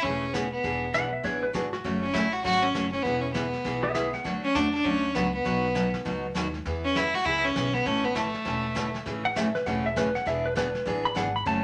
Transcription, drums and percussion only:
0.04 brush sweep, kick, snare
0.34 kick, snare, hi-hat pedal
0.64 brush sweep, kick, snare
0.94 kick, snare, hi-hat pedal
1.24 brush sweep, kick, snare
1.54 kick, snare, hi-hat pedal
1.73 snare
1.84 brush sweep, kick, snare
2.15 kick, snare, hi-hat pedal
2.45 brush sweep, kick, snare
2.75 kick, snare, hi-hat pedal
2.93 snare
3.05 brush sweep, kick, snare
3.35 kick, snare, hi-hat pedal
3.53 snare
3.65 brush sweep, kick, snare
3.95 kick, snare, hi-hat pedal
4.13 snare
4.25 brush sweep, kick, snare
4.55 kick, snare, hi-hat pedal
4.74 snare
4.85 brush sweep, kick, snare
5.15 kick, snare, hi-hat pedal
5.45 brush sweep, kick, snare
5.75 kick, snare, hi-hat pedal
5.94 snare
6.05 brush sweep, kick, snare
6.35 kick, snare, hi-hat pedal
6.54 snare
6.65 brush sweep, kick, snare
6.96 kick, snare, hi-hat pedal
7.14 snare
7.26 brush sweep, kick, snare
7.36 snare
7.46 snare
7.56 kick, snare, hi-hat pedal
7.74 snare
7.86 brush sweep, kick, snare
8.16 kick, snare, hi-hat pedal
8.34 snare
8.46 brush sweep, kick, snare
8.76 kick, snare, hi-hat pedal
8.94 snare
9.06 brush sweep, kick, snare
9.36 kick, snare, hi-hat pedal
9.55 snare
9.66 brush sweep, kick, snare
9.96 kick, snare, hi-hat pedal
10.15 snare
10.27 brush sweep, kick, snare
10.56 kick, snare, hi-hat pedal
10.75 snare
10.86 brush sweep, kick, snare
11.16 kick, snare, hi-hat pedal
11.46 brush sweep, kick, snare

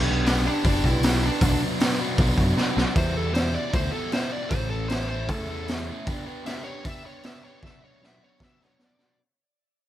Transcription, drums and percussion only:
0.26 snare, open hi-hat
0.65 kick, open hi-hat
0.84 kick
1.03 snare, open hi-hat
1.41 kick, open hi-hat
1.80 snare, open hi-hat
1.91 snare
2.18 kick, open hi-hat
2.38 kick
2.58 snare
2.78 snare
2.96 kick, open hi-hat
3.35 snare, open hi-hat
3.73 kick, open hi-hat
4.12 snare, open hi-hat
4.51 kick, open hi-hat
4.89 snare, open hi-hat
5.29 kick, open hi-hat
5.68 snare, open hi-hat
6.07 kick, open hi-hat
6.46 snare, open hi-hat
6.85 kick, open hi-hat
7.23 snare, open hi-hat
7.63 kick, snare
8.03 snare
8.40 kick, snare
8.61 snare
8.79 snare
8.99 snare

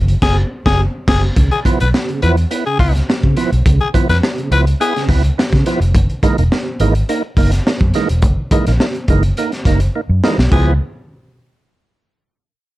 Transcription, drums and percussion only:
0.08 closed hi-hat
0.22 kick, snare, crash
0.66 kick, snare
1.08 kick, snare, crash
1.36 kick, closed hi-hat
1.51 closed hi-hat
1.65 kick, closed hi-hat
1.80 closed hi-hat
1.94 snare
2.08 closed hi-hat
2.22 closed hi-hat
2.37 closed hi-hat
2.51 closed hi-hat
2.79 kick, open hi-hat
2.95 snare, closed hi-hat
3.10 snare
3.23 kick
3.37 snare, closed hi-hat
3.52 closed hi-hat
3.66 kick, closed hi-hat
3.94 kick, closed hi-hat
4.09 snare, closed hi-hat
4.23 snare
4.38 closed hi-hat
4.52 closed hi-hat
4.67 closed hi-hat
4.81 closed hi-hat
4.96 snare, closed hi-hat
5.09 kick, snare, open hi-hat
5.24 closed hi-hat
5.39 snare
5.52 kick, snare, closed hi-hat
5.66 snare, closed hi-hat
5.82 closed hi-hat
5.95 kick, closed hi-hat
6.09 closed hi-hat
6.23 kick, closed hi-hat
6.38 closed hi-hat
6.52 snare
6.80 closed hi-hat
6.95 closed hi-hat
7.09 closed hi-hat
7.37 kick, open hi-hat
7.52 snare, closed hi-hat
7.67 snare
7.79 kick, closed hi-hat
7.94 snare, closed hi-hat
8.09 closed hi-hat
8.22 kick, closed hi-hat
8.51 kick, closed hi-hat
8.66 snare, closed hi-hat
8.80 snare
8.95 closed hi-hat
9.08 kick, closed hi-hat
9.23 closed hi-hat
9.37 closed hi-hat
9.52 snare, closed hi-hat
9.65 kick, snare, closed hi-hat
9.80 closed hi-hat
10.24 snare
10.39 snare
10.52 kick, crash

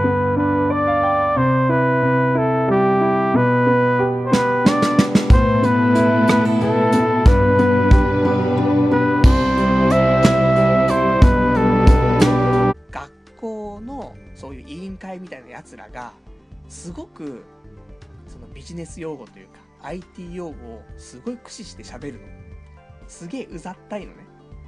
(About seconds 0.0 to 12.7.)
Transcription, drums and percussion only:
4.33 snare
4.66 snare
4.82 snare
4.99 snare
5.15 snare
5.30 kick, closed hi-hat
5.63 closed hi-hat
5.95 closed hi-hat
6.27 cross-stick, closed hi-hat
6.61 closed hi-hat
6.92 closed hi-hat
7.26 kick, closed hi-hat
7.59 closed hi-hat
7.91 kick, closed hi-hat
9.24 kick, crash
9.57 closed hi-hat
9.90 closed hi-hat
10.23 snare, closed hi-hat
10.56 closed hi-hat
10.88 closed hi-hat
11.22 kick, closed hi-hat
11.55 closed hi-hat
11.87 kick, closed hi-hat
12.20 snare, closed hi-hat
12.53 closed hi-hat

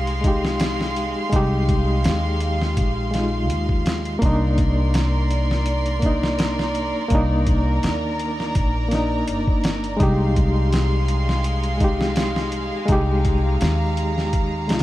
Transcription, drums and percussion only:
0.07 closed hi-hat
0.24 kick, closed hi-hat
0.45 snare
0.60 snare, closed hi-hat
0.81 snare
0.96 closed hi-hat
1.32 kick, closed hi-hat
1.69 kick, closed hi-hat
2.04 snare, closed hi-hat
2.40 closed hi-hat
2.62 snare
2.77 kick, closed hi-hat
3.14 snare, closed hi-hat
3.50 closed hi-hat
3.69 kick
3.86 snare, closed hi-hat
4.05 closed hi-hat
4.22 kick, closed hi-hat
4.58 kick, closed hi-hat
4.94 snare, closed hi-hat
5.31 closed hi-hat
5.51 snare
5.66 closed hi-hat
5.86 closed hi-hat
6.02 kick, closed hi-hat
6.23 snare
6.39 snare, closed hi-hat
6.59 snare
6.75 closed hi-hat
7.10 kick, closed hi-hat
7.47 kick, closed hi-hat
7.83 snare, closed hi-hat
8.19 closed hi-hat
8.40 snare
8.55 kick, closed hi-hat
8.91 snare, closed hi-hat
9.28 closed hi-hat
9.47 kick
9.64 snare, closed hi-hat
9.84 closed hi-hat
10.00 kick, closed hi-hat
10.36 kick, closed hi-hat
10.72 snare, closed hi-hat
11.08 closed hi-hat
11.29 snare
11.44 closed hi-hat
11.64 closed hi-hat
11.80 kick, closed hi-hat
12.01 snare
12.16 snare, closed hi-hat
12.36 snare
12.52 closed hi-hat
12.88 kick, closed hi-hat
13.25 kick, closed hi-hat
13.61 snare, closed hi-hat
13.97 closed hi-hat
14.18 snare
14.33 kick, closed hi-hat
14.69 snare, closed hi-hat
14.79 closed hi-hat

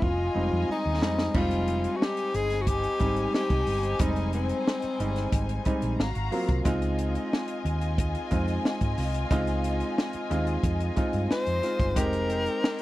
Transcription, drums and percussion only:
0.02 kick
1.02 snare
1.19 snare
1.34 kick, crash
1.51 closed hi-hat
1.68 closed hi-hat
1.84 closed hi-hat
2.02 snare
2.17 closed hi-hat
2.34 closed hi-hat
2.50 snare, closed hi-hat
2.67 kick, closed hi-hat
2.84 closed hi-hat
3.00 kick, closed hi-hat
3.17 closed hi-hat
3.34 snare
3.50 kick, closed hi-hat
3.67 open hi-hat
3.83 closed hi-hat
3.99 kick, closed hi-hat
4.16 closed hi-hat
4.33 closed hi-hat
4.49 closed hi-hat
4.68 snare
4.82 closed hi-hat
5.00 closed hi-hat
5.16 snare, closed hi-hat
5.32 kick, closed hi-hat
5.49 closed hi-hat
5.65 kick, closed hi-hat
5.82 closed hi-hat
6.00 snare
6.15 closed hi-hat
6.32 open hi-hat
6.49 kick, closed hi-hat
6.65 kick, closed hi-hat
6.82 closed hi-hat
6.99 closed hi-hat
7.15 closed hi-hat
7.33 snare
7.48 closed hi-hat
7.66 closed hi-hat
7.81 closed hi-hat
7.98 kick, closed hi-hat
8.15 closed hi-hat
8.31 kick, closed hi-hat
8.48 closed hi-hat
8.65 snare
8.81 kick, closed hi-hat
8.98 snare, open hi-hat
9.14 closed hi-hat
9.31 kick, closed hi-hat
9.47 closed hi-hat
9.64 closed hi-hat
9.80 closed hi-hat
9.98 snare
10.13 closed hi-hat
10.31 closed hi-hat
10.47 closed hi-hat
10.63 kick, closed hi-hat
10.80 closed hi-hat
10.97 kick, closed hi-hat
11.13 closed hi-hat
11.31 snare
11.46 closed hi-hat
11.63 snare, closed hi-hat
11.80 kick, closed hi-hat
11.96 kick, closed hi-hat
12.13 closed hi-hat
12.30 closed hi-hat
12.46 closed hi-hat
12.64 snare
12.79 closed hi-hat

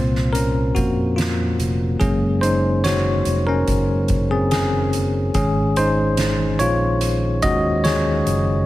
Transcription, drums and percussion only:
0.15 snare
0.35 closed hi-hat
0.76 kick, closed hi-hat
1.18 snare, closed hi-hat
1.60 closed hi-hat
2.01 kick, closed hi-hat
2.43 closed hi-hat
2.84 snare, closed hi-hat
3.25 closed hi-hat
3.68 kick, closed hi-hat
4.08 kick, closed hi-hat
4.51 snare, closed hi-hat
4.93 closed hi-hat
5.34 kick, closed hi-hat
5.76 closed hi-hat
6.17 snare, closed hi-hat
6.59 closed hi-hat
7.01 closed hi-hat
7.42 kick, closed hi-hat
7.85 snare, closed hi-hat
8.27 closed hi-hat

